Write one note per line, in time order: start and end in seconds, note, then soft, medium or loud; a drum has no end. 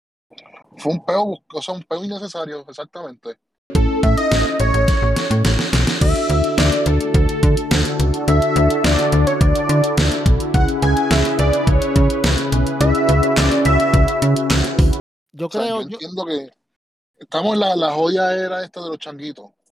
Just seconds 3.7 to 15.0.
3.75 3.87 A1 loud
3.75 5.97 C#4 medium
3.75 5.97 E4 medium
3.75 5.97 A4 medium
3.75 4.01 A4 loud
3.75 kick loud
3.75 closed hi-hat medium
4.03 4.16 A2 loud
4.03 4.16 E5 loud
4.03 kick medium
4.03 closed hi-hat medium
4.17 4.57 D#5 loud
4.17 closed hi-hat soft
4.32 4.44 A1 medium
4.32 snare loud
4.32 closed hi-hat medium
4.60 4.72 A1 loud
4.60 5.69 C#5 loud
4.60 closed hi-hat medium
4.74 4.86 A1 medium
4.74 closed hi-hat medium
4.88 kick medium
4.88 snare medium
4.88 closed hi-hat medium
5.02 5.15 A1 medium
5.16 snare medium
5.16 closed hi-hat medium
5.31 5.43 A2 loud
5.31 closed hi-hat medium
5.45 5.57 A1 loud
5.45 snare medium
5.45 closed hi-hat medium
5.59 snare medium
5.73 5.85 B1 loud
5.73 snare medium
5.73 closed hi-hat medium
5.87 snare medium
5.87 closed hi-hat soft
6.01 6.14 D2 loud
6.01 10.50 D3 medium
6.01 8.24 D4 medium
6.01 10.50 D4 medium
6.01 15.00 E4 medium
6.01 8.24 F#4 medium
6.01 10.50 F#4 medium
6.01 8.24 A4 medium
6.01 10.50 A4 medium
6.01 6.59 E5 loud
6.01 kick loud
6.01 closed hi-hat medium
6.01 crash medium
6.16 closed hi-hat soft
6.30 6.42 D2 loud
6.30 closed hi-hat medium
6.44 closed hi-hat soft
6.58 6.70 D2 loud
6.58 6.88 D5 loud
6.58 snare loud
6.58 closed hi-hat medium
6.72 closed hi-hat medium
6.86 6.99 D2 loud
6.86 7.14 A4 medium
6.86 closed hi-hat medium
7.01 closed hi-hat medium
7.14 7.27 D2 loud
7.14 7.96 A4 medium
7.14 kick medium
7.14 closed hi-hat medium
7.29 closed hi-hat medium
7.43 7.55 D3 loud
7.43 kick medium
7.43 closed hi-hat medium
7.57 closed hi-hat medium
7.71 7.84 D2 loud
7.71 snare loud
7.71 closed hi-hat medium
7.85 closed hi-hat medium
7.99 8.12 C#2 medium
7.99 closed hi-hat medium
8.14 closed hi-hat soft
8.28 8.40 D2 loud
8.28 10.50 D4 medium
8.28 10.50 F#4 medium
8.28 10.50 A4 medium
8.28 8.86 E5 loud
8.28 closed hi-hat medium
8.42 closed hi-hat soft
8.56 8.68 D2 loud
8.56 closed hi-hat medium
8.70 closed hi-hat medium
8.84 8.97 D2 loud
8.84 9.26 D5 loud
8.84 snare loud
8.84 closed hi-hat medium
8.99 closed hi-hat medium
9.12 9.25 D2 loud
9.12 closed hi-hat medium
9.27 9.33 C#5 medium
9.27 closed hi-hat medium
9.41 9.53 D2 loud
9.41 10.22 D5 loud
9.41 kick medium
9.41 closed hi-hat medium
9.55 closed hi-hat medium
9.69 9.82 D3 loud
9.69 closed hi-hat medium
9.84 closed hi-hat medium
9.97 10.10 D2 loud
9.97 snare loud
9.97 closed hi-hat medium
10.12 closed hi-hat medium
10.26 10.38 B1 medium
10.26 kick medium
10.26 closed hi-hat medium
10.40 closed hi-hat soft
10.54 10.67 C#2 loud
10.54 15.00 C#3 medium
10.54 15.00 C#4 medium
10.54 12.77 C#4 medium
10.54 12.77 E4 medium
10.54 12.78 G#4 medium
10.54 12.77 G#4 medium
10.54 15.00 B4 medium
10.54 10.67 F#5 loud
10.54 kick loud
10.54 closed hi-hat medium
10.68 closed hi-hat soft
10.82 10.95 C#2 loud
10.82 11.12 G#5 loud
10.82 closed hi-hat medium
10.97 closed hi-hat medium
11.11 11.23 C#2 loud
11.11 11.39 E5 loud
11.11 snare loud
11.11 closed hi-hat medium
11.25 closed hi-hat medium
11.39 11.51 C#2 loud
11.39 11.69 D5 medium
11.39 closed hi-hat medium
11.53 closed hi-hat medium
11.67 11.80 C#2 loud
11.67 12.52 C#5 medium
11.67 kick medium
11.67 closed hi-hat medium
11.82 closed hi-hat medium
11.96 12.08 C#3 loud
11.96 kick loud
11.96 closed hi-hat medium
12.10 closed hi-hat medium
12.24 12.36 C#2 loud
12.24 snare loud
12.24 closed hi-hat medium
12.38 closed hi-hat medium
12.52 12.65 B1 medium
12.52 closed hi-hat medium
12.67 closed hi-hat medium
12.81 12.93 C#2 loud
12.81 15.00 C#4 medium
12.81 15.00 E4 medium
12.81 15.00 F#4 medium
12.81 15.00 G#4 medium
12.81 13.39 E5 loud
12.81 closed hi-hat medium
12.95 closed hi-hat soft
13.09 13.21 C#2 loud
13.09 closed hi-hat medium
13.23 closed hi-hat medium
13.37 13.50 C#2 loud
13.37 13.65 D5 loud
13.37 snare loud
13.37 clap medium
13.37 closed hi-hat medium
13.51 closed hi-hat medium
13.65 13.78 C#2 loud
13.65 14.47 E5 loud
13.65 closed hi-hat medium
13.80 closed hi-hat medium
13.94 14.06 C#2 loud
13.94 kick medium
13.94 closed hi-hat medium
14.08 closed hi-hat medium
14.22 14.34 C#3 loud
14.22 closed hi-hat medium
14.36 closed hi-hat medium
14.50 14.63 C#2 loud
14.50 snare loud
14.50 clap medium
14.50 closed hi-hat medium
14.64 closed hi-hat medium
14.79 14.91 D2 medium
14.79 kick medium
14.79 open hi-hat medium
14.93 closed hi-hat medium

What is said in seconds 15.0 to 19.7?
Yo creo. yo entiendo que estamos en la, la joya era esta de los changuitos.